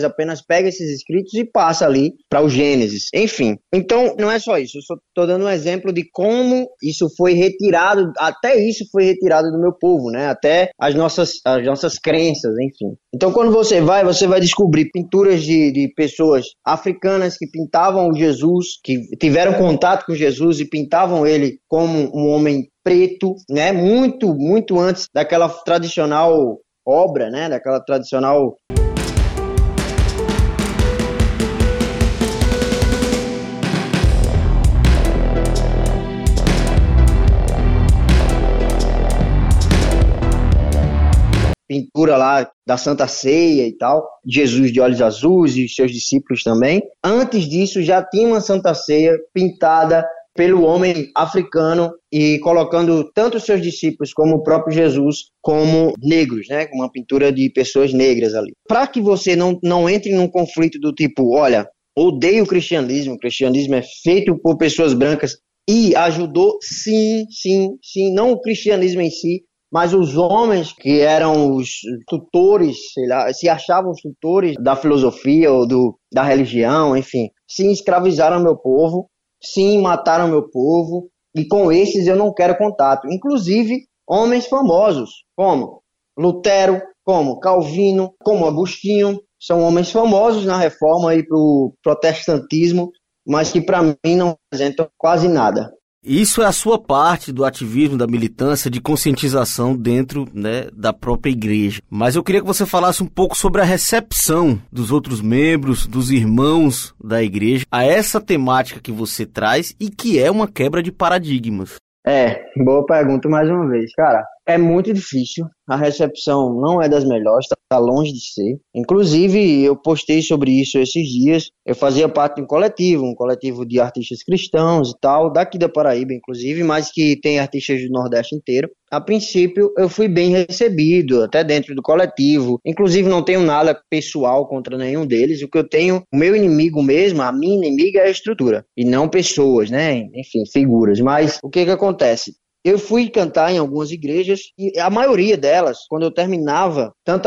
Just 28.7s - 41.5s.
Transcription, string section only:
Already playing: B2 E3 G3 E4 G4
34.04 B2 E3 G3 E4 G4
37.28 D4
40.52 A2 D3 F#3 F#4

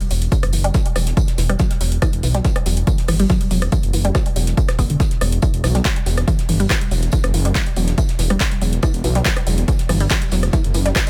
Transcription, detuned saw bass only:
0.11 E1
0.43 F#1
0.53 F#1
0.96 E1
1.38 E1
1.81 E1
2.13 E1
2.23 B1
2.66 E1
3.08 G1
3.51 E1
3.83 F#1
3.94 F#1
4.36 E1
4.79 E1
5.21 E1
5.54 E1
5.64 B1
6.06 E1
6.49 G1
6.91 E1
7.24 F#1
7.34 F#1
7.77 E1
8.19 E1
8.62 E1
8.94 E1
9.04 B1
9.47 E1
9.89 G1
10.32 E1
10.64 F#1
10.74 F#1

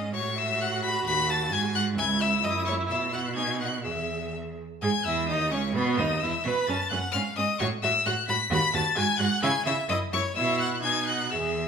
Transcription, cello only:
Already playing: G#2
0.14 A2
1.06 D#2
1.51 G#2
1.98 C#2
2.43 F#2
2.90 B2
3.85 E2
4.82 G#2
5.06 E2
5.30 D#2
5.53 C#2
5.75 B2
5.99 D#2
6.23 E2
6.45 B2
6.68 F#2
6.91 F#2
7.14 G#2
7.38 G#2
7.60 A2
7.83 A2
8.06 A2
8.28 A2
8.50 D#2
8.74 D#2
8.97 G#2
9.20 G#2
9.43 C#3
9.66 C#3
9.89 F#2
10.13 F#2
10.37 B2
10.84 B2
11.33 E2

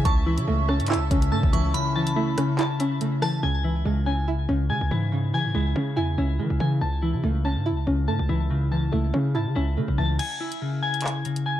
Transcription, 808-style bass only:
0.05 C#2
0.38 C#3
0.48 C#2
0.80 G#2
0.95 C#2
1.11 C#2
1.32 G#2
1.43 C#2
1.53 C#2
3.43 C#2
3.85 C#2
4.49 C#2
4.70 C#3
4.81 C#2
4.91 G#2
5.33 C#3
5.45 G#2
5.55 C#2
5.76 C#3
5.97 E2
6.18 C#2
6.39 E3
6.50 C#2
6.60 C#3
6.81 C#2
7.14 C#3
7.24 C#2
7.56 G#2
7.71 C#2
7.87 C#2
8.08 G#2
8.19 C#2
8.29 C#2
8.93 C#2
9.14 C#3
9.35 G#2
9.46 C#3
9.56 C#2
9.77 C#3
9.88 B1
9.98 C#2

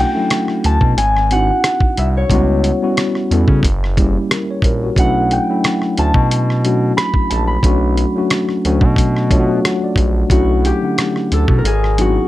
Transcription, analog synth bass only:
0.65 D2
0.81 B2
0.97 G#1
1.97 C2
2.30 C#2
3.31 E2
3.48 C#3
3.63 F#1
4.63 A#1
4.97 B1
5.98 D2
6.15 B2
7.31 A#1
7.64 B1
8.65 D2
8.82 B2
9.97 A#1
10.31 B1
11.32 D2
11.49 B2
11.64 G#1

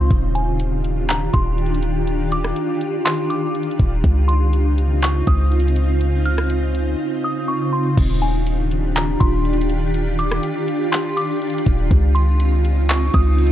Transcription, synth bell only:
0.35 G#5
1.09 A#5
1.33 C6
2.32 D6
3.05 C6
3.30 D6
4.28 C6
5.03 C#6
5.27 D#6
6.26 F6
7.24 D#6
7.48 C#6
7.73 C6
8.22 G#5
8.96 A#5
9.20 C6
10.19 D6
10.92 C6
11.17 D6
12.15 C6
12.90 C#6
13.14 D#6

